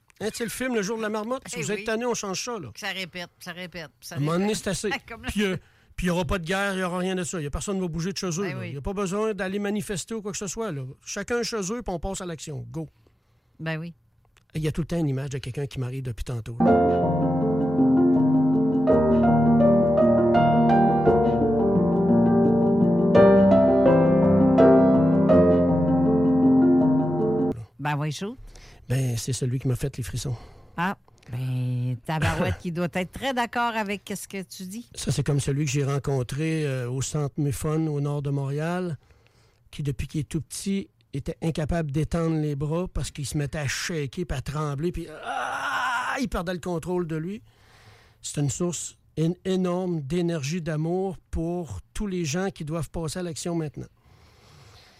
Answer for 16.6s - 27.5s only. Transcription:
<<
  \new Staff \with { instrumentName = "Felt piano" } { \time 3/4 \key f \mixolydian \tempo 4 = 82 << { f''2 r4 | ees''8 f''8 d''8 ees''8 f''8 g''8 | f''2 r4 | d''8 e''8 c''4 e''4 |
ees''2 r4 | } \\ { <a' c''>2 r4 | <g' bes'>4. r4. | bes'2 r4 | <g' bes'>4 <e' g'>4 <g' bes'>4 |
<a' c''>2 r4 | } >> }
  \new Staff \with { instrumentName = "Felt piano" } { \clef bass \time 3/4 \key f \mixolydian f,16 c16 ees16 c'16 a16 c'16 c16 f'16 ees16 c'16 a16 c'16 | ees,16 bes,16 ees16 bes16 g16 bes16 bes,16 f'16 ees16 bes16 g16 bes16 | d,16 bes,16 d16 g16 f16 g16 bes,16 g'16 d16 g16 f16 g16 | c,16 g,16 c16 g16 e16 g16 g,16 c'16 c16 g16 e16 g16 |
f,16 c16 ees16 c'16 a16 c'16 c16 f'16 ees16 c'16 a16 c'16 | }
>>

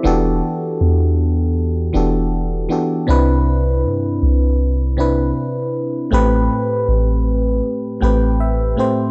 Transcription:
<<
  \new Staff \with { instrumentName = "FM electric piano" } { \time 4/4 \key e \minor \tempo 4 = 79 << { e''16 r2. r8. | r1 | r2 r8 g''8 e''4 | } \\ { <e b d' fis' g' a'>2 r8 <e b d' fis' g' a'>4 <e b d' fis' g' a'>8 | <c c' d' e' b'>2 r8 <c c' d' e' b'>4. | <a, a c' g' b'>2 r8 <a, a c' g' b'>4 <a, a c' g' c''>8 | } >> }
  \new Staff \with { instrumentName = "808-style bass" } { \clef bass \time 4/4 \key e \minor e,,8 r8 e,4. e,,4 r8 | c,4 g,8 c,4. r4 | a,,8 r8 a,,4 r8 a,,4 r8 | }
>>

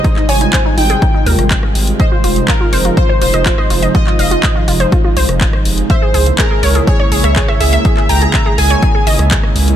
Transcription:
<<
  \new Staff \with { instrumentName = "Digital synth lead" } { \time 4/4 \key f \minor \tempo 4 = 123 ees''8 aes''4 g''2 r8 | c''4 bes'4 c''8 c''4. | ees''8 ees''4 r2 r8 | c''4 bes'4 des''8 des''4 fes''8~ |
fes''8 bes''4 aes''2 r8 | }
  \new Staff \with { instrumentName = "Synth pluck" } { \time 4/4 \key f \minor ees'16 ees'16 des''16 ees'16 c''16 ees'16 ees'16 aes'16 ees'16 ees'16 bes'4~ bes'16 r16 | ees''16 f'16 f'16 r16 f'16 f'16 c''16 f'16 f'16 c''16 f'16 ees''16 f'16 ees''16 f'16 ees''16 | f'16 f'16 f''16 f'16 ees''16 f'16 f'16 c''16 f'16 f'16 c''4~ c''16 r16 | fes''16 aes'16 aes'16 r16 aes'16 aes'16 des''16 aes'16 aes'16 des''16 aes'16 fes''16 aes'16 fes''16 aes'16 fes''16 |
aes'16 aes'16 g''16 aes'16 fes''16 aes'16 aes'16 des''16 aes'16 aes'16 ees''4~ ees''16 r16 | }
  \new Staff \with { instrumentName = "Analog synth pad" } { \clef bass \time 4/4 \key f \minor << { <g aes f'>1 | <f ees'>1~ | <f ees'>1 | <aes bes fes'>1~ |
<aes bes fes'>1 | } \\ { c1~ | c1~ | c1 | des1~ |
des1 | } >> }
  \new Staff \with { instrumentName = "Analog synth bass" } { \clef bass \time 4/4 \key f \minor r8 aes,,16 r8. aes,,16 r8. ees,16 aes,,16 r8 aes,,16 r16 | r8 f,,16 r8. f,,16 r8. ees,,16 f,,16 r8 f,,16 r16 | r8 f,,16 r8. f,,16 r8. c,16 f,,16 r8 f,,16 r16 | r8 des,16 r8. des,16 r8. bes,,16 des,16 r8 des,16 r16 |
r8 des,16 r8. des,16 r8. aes,,16 des,16 r8 des,16 r16 | }
  \new DrumStaff \with { instrumentName = "Drums" } \drummode { \time 4/4 <hh bd>16 hc16 hho16 hh16 <hc hh bd ss>8 hho16 hh16 <hh bd>8 hho16 <hh ss>16 <hc hh bd>16 ss16 hho16 hh16 | <hh bd>8 hho16 hh16 <hc hh bd ss>8 hho16 hh16 <hh bd>8 hho16 <hh ss>16 <hc hh bd>16 ss16 hho16 hh16 | <hh bd>16 hc16 hho16 hh16 <hc hh bd ss>8 hho16 hh16 <hh bd>8 hho16 <hh ss>16 <hc hh bd>16 ss16 hho16 hh16 | <hh bd>8 hho16 hh16 <hc hh bd ss>8 hho16 hh16 <hh bd>8 hho16 <hh ss>16 <hc hh bd>16 ss16 hho16 hh16 |
<hh bd>16 hc16 hho16 hh16 <hc hh bd ss>8 hho16 hh16 <hh bd>8 hho16 <hh ss>16 <hc hh bd>16 ss16 hho16 hh16 | }
>>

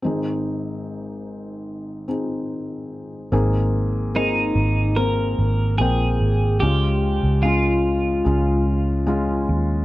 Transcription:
<<
  \new Staff \with { instrumentName = "Clean electric guitar" } { \time 4/4 \key aes \major \tempo 4 = 73 r1 | r4 ees'4 bes'4 aes'4 | g'4 f'2~ f'8 r8 | }
  \new Staff \with { instrumentName = "Felt piano" } { \time 4/4 \key aes \major <c' ees' aes'>2~ <c' ees' aes'>8 <c' ees' aes'>4. | <bes c' aes'>4 <bes c' aes'>4 <bes c' bes'>4 <bes c' g''>4 | <aes des' f'>4 <aes des' f'>4 <aes des' f'>4 <aes des' f'>4 | }
  \new Staff \with { instrumentName = "Felt piano" } { \clef bass \time 4/4 \key aes \major <aes,, aes,>1 | aes,4. r2 r8 | des4. r2 r8 | }
  \new Staff \with { instrumentName = "Fingered electric bass" } { \clef bass \time 4/4 \key aes \major r1 | aes,,4. aes,,4 aes,,8 bes,,8 aes,,8 | des,8. des,4~ des,16 des,4. ees,8 | }
>>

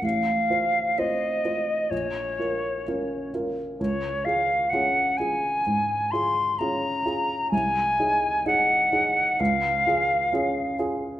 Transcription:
<<
  \new Staff \with { instrumentName = "Flute" } { \time 4/4 \key des \major \tempo 4 = 64 f''4 ees''4 des''4. r8 | des''8 f''8 ges''8 aes''4 c'''8 bes''4 | aes''4 ges''4 f''4. r8 | }
  \new Staff \with { instrumentName = "Grand piano" } { \time 4/4 \key des \major a,,8 <f' c''>8 <c' f' c''>8 <f' c''>8 bes,,8 <f' bes'>8 <des' f' bes'>8 <f' bes'>8 | des,8 <f' aes'>8 <des' f' aes'>8 <f' aes'>8 aes,8 <f' aes'>8 <des' f' aes'>8 <f' aes'>8 | c,8 <ees' aes'>8 <ees' aes'>8 <ees' aes'>8 des,8 <f' aes'>8 <des' f' aes'>8 <f' aes'>8 | }
>>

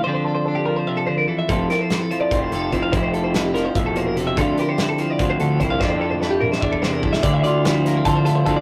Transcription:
<<
  \new Staff \with { instrumentName = "Clean electric guitar" } { \time 7/8 \key f \major \tempo 4 = 146 c''16 c''16 a'16 c''16 a'16 g'16 bes'16 c''16 e''16 a'16 c''16 bes'16 a'16 e''16 | a'8 bes'16 c''8 a'16 c''16 d''8 c''16 a'8 c''16 f''16 | c''16 c''16 a'16 c''16 a'16 g'16 bes'16 c''16 e''16 a'16 c''16 bes'16 a'16 e''16 | a'8 bes'16 c''8 a'16 c''16 d''8 c''16 a'8 c''16 f''16 |
c''16 c''16 a'16 c''16 a'16 g'16 bes'16 c''16 e''16 a'16 c''16 bes'16 a'16 e''16 | d''16 e''16 d''8 c''8 bes'8 a'16 c''16 a'16 c''16 a'16 d''16 | }
  \new Staff \with { instrumentName = "Clean electric guitar" } { \time 7/8 \key f \major << { <f c' d' a'>8 a'8 d'2~ d'8 | <f c' e' a'>8 a'8 e'4 c'4 e'8 | e'8 a'8 e'2~ e'8 | <f c' e' f'>8 g'8 e'4 c'4 e'8 |
<f d' e' a'>8 a'8 e'4 d'4 e'8 | e'8 f'8 e'8 bes16 c'16 f'8 e'8 c'8 | } \\ { d4. f8 c8 d8 e8 | f,4. f4 c4 | f,4. f8 a,8 bes,8 c8 | d4. f4 a,4 |
r2 r8 c4 | d4 f4. a,4 | } >> }
  \new Staff \with { instrumentName = "Picked electric bass" } { \clef bass \time 7/8 \key f \major r2. r8 | f,,8 r4. f,,8 f,,8 f,,8 | f,,2 e,,4. | d,8 r4. d,8 d,8 c,8 |
f,2 e,4. | d,8 d,4. d4 d,8 | }
  \new DrumStaff \with { instrumentName = "Drums" } \drummode { \time 7/8 r4 r4 r4. | <hh bd>8 <hh sn>8 <hh sn>8 hh8 <hh bd>8 hh8 <hh bd>8 | <hh bd>8 hh8 <hh sn>8 <hh sn>8 <hh bd>8 hh8 hh8 | <hh bd>8 hh8 <hh sn>8 hh8 <hh bd>8 hh8 <hh bd>8 |
<bd sn>16 tommh8 tommh16 sn8 toml16 sn16 bd16 bd16 sn8 bd16 sn16 | <hh bd>8 hh8 <hh sn>8 <hh sn>8 <hh bd>8 hh8 <hh bd>8 | }
>>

